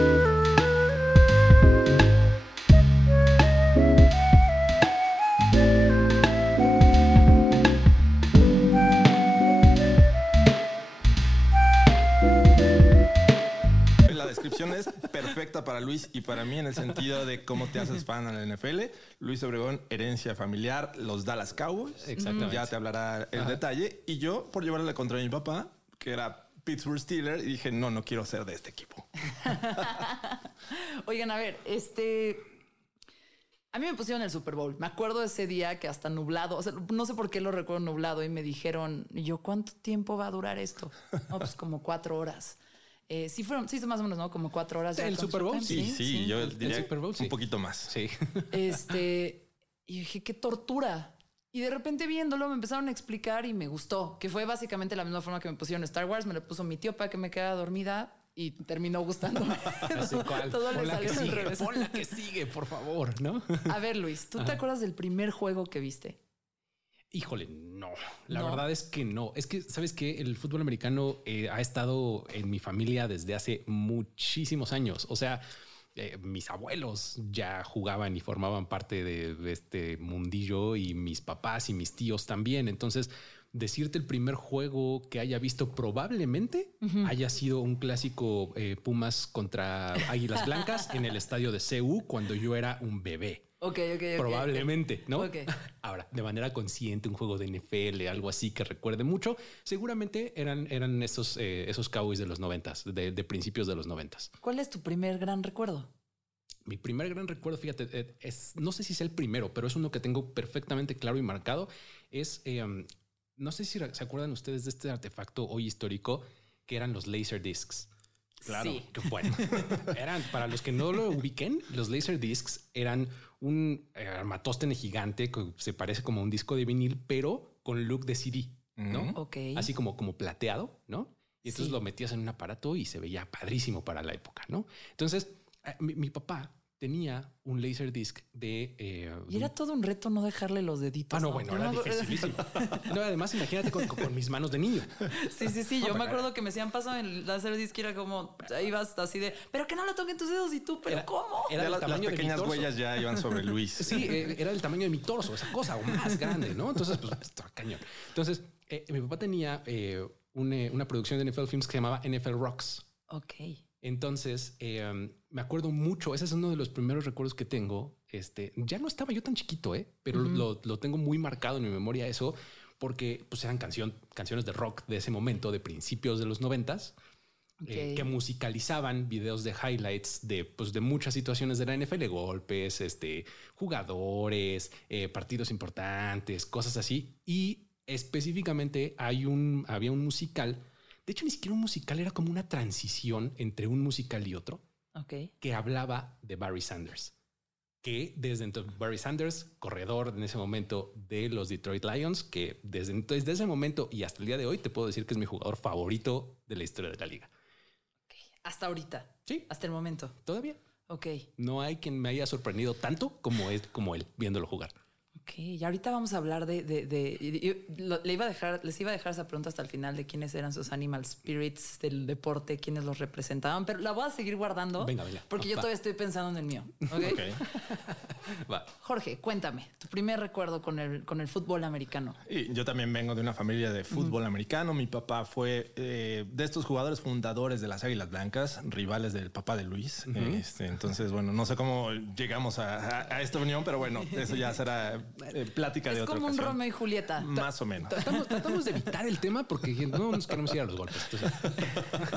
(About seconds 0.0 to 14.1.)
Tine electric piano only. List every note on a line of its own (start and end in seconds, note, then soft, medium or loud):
0.00 0.15 C#4 medium
0.00 0.15 D#4 medium
0.00 0.15 F#4 soft
0.00 0.15 A4 medium
0.00 0.15 D#5 medium
1.63 2.08 C4 medium
1.63 2.08 E4 medium
1.63 2.08 F#4 medium
1.63 2.08 G#4 medium
1.63 2.08 D#5 medium
3.75 4.03 B3 medium
3.75 4.03 C#4 medium
3.75 4.04 E4 medium
3.75 4.04 G#4 medium
3.75 4.04 C#5 medium
5.53 6.53 A3 medium
5.53 6.53 C4 medium
5.53 6.53 E4 medium
5.53 6.54 G4 medium
5.53 6.54 C5 medium
6.57 7.27 A3 medium
6.57 7.27 C4 medium
6.57 7.27 D4 medium
6.57 7.28 F#4 medium
6.57 6.67 B4 medium
6.65 7.28 C5 medium
7.28 7.73 A3 medium
7.28 7.73 C4 medium
7.28 7.73 D4 medium
7.28 7.73 F#4 medium
7.28 7.73 C5 medium
8.34 9.35 F#3 medium
8.34 9.35 G3 medium
8.34 9.35 B3 medium
8.34 9.35 D4 medium
8.34 8.43 A4 medium
8.41 9.39 B4 medium
9.40 9.94 G3 medium
9.40 9.93 B3 medium
9.40 9.94 D4 medium
9.40 9.94 F#4 medium
9.40 9.49 C5 medium
9.48 9.97 C#5 medium
12.22 12.50 G#3 medium
12.22 12.50 D4 medium
12.22 12.50 E4 medium
12.22 12.50 F4 medium
12.22 12.51 B4 medium
12.57 13.02 G#3 medium
12.57 13.02 D4 medium
12.57 13.02 E4 medium
12.57 13.02 F4 medium
12.57 13.02 B4 medium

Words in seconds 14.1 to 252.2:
¿eh? La descripción es perfecta para Luis y para mí en el sentido de cómo te haces fan a la NFL. Luis Obregón, herencia familiar, los Dallas Cowboys. Exactamente. Ya te hablará el detalle. Y yo, por llevarle la contra a mi papá, que era Pittsburgh Steelers y dije, no, no quiero ser de este equipo. Oigan, a ver, este... A mí me pusieron el Super Bowl. Me acuerdo de ese día que hasta nublado, o sea, no sé por qué lo recuerdo nublado y me dijeron, yo, ¿cuánto tiempo va a durar esto? No, pues como cuatro horas. Eh, sí, fueron, sí, más o menos, ¿no? Como cuatro horas. ¿El Super Bowl? Sí, sí, yo diría Super Bowl, un poquito más. Sí. Este, y dije, qué tortura. Y de repente viéndolo me empezaron a explicar y me gustó, que fue básicamente la misma forma que me pusieron Star Wars, me lo puso mi tío para que me quedara dormida y terminó gustándome. Todo le salió al revés. la que sigue, por favor, ¿no? A ver, Luis, ¿tú te acuerdas del primer juego que viste? Híjole, no. La verdad es que no. Es que, ¿sabes que El fútbol americano eh, ha estado en mi familia desde hace muchísimos años. O sea, eh, mis abuelos ya jugaban y formaban parte de, este mundillo y mis papás y mis tíos también. Entonces, decirte el primer juego que haya visto probablemente haya sido un clásico eh, Pumas contra Águilas Blancas en el estadio de CU cuando yo era un bebé. Ok, ok, Probablemente, ¿no? Ahora, de manera consciente, un juego de NFL, algo así que recuerde mucho, seguramente eran, eran esos, eh, esos Cowboys de los noventas, de, principios de los noventas. ¿Cuál es tu primer gran recuerdo? Mi primer gran recuerdo, fíjate, eh, es, no sé si es el primero, pero es uno que tengo perfectamente claro y marcado. Es, em, no sé si se acuerdan ustedes de este artefacto hoy histórico que eran los laser discs. Claro, qué bueno. eran, para los que no lo ubiquen, los laser discs eran un eh, armatóstene gigante que se parece como un disco de vinil, pero con look de CD, ¿no? Ok. Así como, como plateado, ¿no? Y entonces lo metías en un aparato y se veía padrísimo para la época, ¿no? Entonces, eh, mi, papá tenía un laser disc de. Eh, y era todo un reto no dejarle los deditos. Ah, no, bueno, era dificilísimo. no, además, imagínate con, mis manos de niño. Sí, sí, sí. yo me acuerdo que me hacían paso en el laser disc y era como ahí vas así de, pero que no lo toquen tus dedos y tú, pero ¿cómo? Era el tamaño las pequeñas huellas ya iban sobre Luis. Sí, eh, era el tamaño de mi torso, esa cosa, o más grande, ¿no? Entonces, pues, estaba cañón. Entonces, eh, mi papá tenía una, una producción de NFL Films que se llamaba NFL Rocks. Ok. Entonces, eh, me acuerdo mucho, ese es uno de los primeros recuerdos que tengo. Este, ya no estaba yo tan chiquito, ¿eh? pero lo, tengo muy marcado en mi memoria eso, porque pues, eran canción, canciones de rock de ese momento, de principios de los noventas. Eh, que musicalizaban videos de highlights de, pues, de muchas situaciones de la NFL, golpes, este, jugadores, eh, partidos importantes, cosas así. Y específicamente hay un, había un musical de hecho, ni siquiera un musical era como una transición entre un musical y otro. Que hablaba de Barry Sanders. Que desde entonces, Barry Sanders, corredor en ese momento de los Detroit Lions, que desde, entonces, desde ese momento y hasta el día de hoy te puedo decir que es mi jugador favorito de la historia de la liga. Hasta ahorita. Sí. Hasta el momento. Todavía. Ok. No hay quien me haya sorprendido tanto como es como él viéndolo jugar. Ok, y ahorita vamos a hablar de, le iba a dejar, les iba a dejar esa pregunta hasta el final de quiénes eran sus animal spirits del deporte, quiénes los representaban, pero la voy a seguir guardando. Venga, venga. Porque yo todavía estoy pensando en el mío. Okay. Va. Jorge, cuéntame tu primer recuerdo con el, con el fútbol americano. Y yo también vengo de una familia de fútbol americano. Mi papá fue eh, de estos jugadores fundadores de las Águilas Blancas, rivales del papá de Luis. Este, entonces, bueno, no sé cómo llegamos a esta unión, pero bueno, eso ya será eh, plática de Es como un Romeo y Julieta. Más o menos. Tratamos, de evitar el tema porque no nos queremos ir a los golpes.